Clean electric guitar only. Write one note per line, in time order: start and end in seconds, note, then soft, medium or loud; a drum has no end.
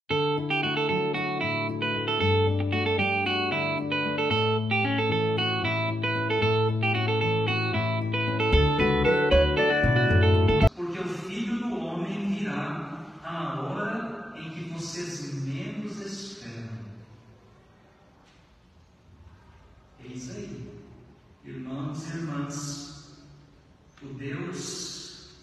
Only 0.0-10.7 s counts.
0.11 0.36 A4 medium
0.50 0.63 G4 medium
0.63 0.76 F#4 medium
0.77 0.88 A4 medium
0.89 1.14 A4 medium
1.14 1.40 F#4 medium
1.41 1.67 E4 medium
1.82 2.07 B4 medium
2.08 2.19 A4 medium
2.21 2.46 A4 medium
2.60 muted clean electric guitar stroke medium
2.73 2.86 F#4 medium
2.86 2.98 A4 medium
2.99 3.24 G4 medium
3.26 3.51 F#4 medium
3.52 3.77 E4 medium
3.92 4.17 B4 medium
4.18 4.30 A4 medium
4.31 4.56 A4 medium
4.71 4.83 G4 medium
4.85 4.97 C#4 medium
4.98 5.10 A4 medium
5.12 5.36 A4 medium
5.38 5.62 F#4 medium
5.65 5.89 E4 medium
6.04 6.28 B4 medium
6.30 6.41 A4 medium
6.42 6.67 A4 medium
6.83 6.94 G4 medium
6.95 7.07 F#4 medium
7.08 7.20 A4 medium
7.21 7.46 A4 medium
7.48 7.72 F#4 medium
7.74 7.98 E4 medium
8.14 8.38 B4 medium
8.40 8.51 A4 medium
8.53 8.77 A4 medium
8.80 9.03 B4 medium
9.05 9.29 A4 medium
9.31 9.55 B4 medium
9.57 9.69 A4 medium
9.70 9.95 F#4 medium
9.96 10.21 F#4 medium
10.23 10.47 A4 medium
10.48 10.59 A4 medium
10.61 10.68 A4 medium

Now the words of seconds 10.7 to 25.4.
porque o Filho do Homem virá à hora em que vocês menos esperam. Eis aí, irmãos e irmãs, o Deus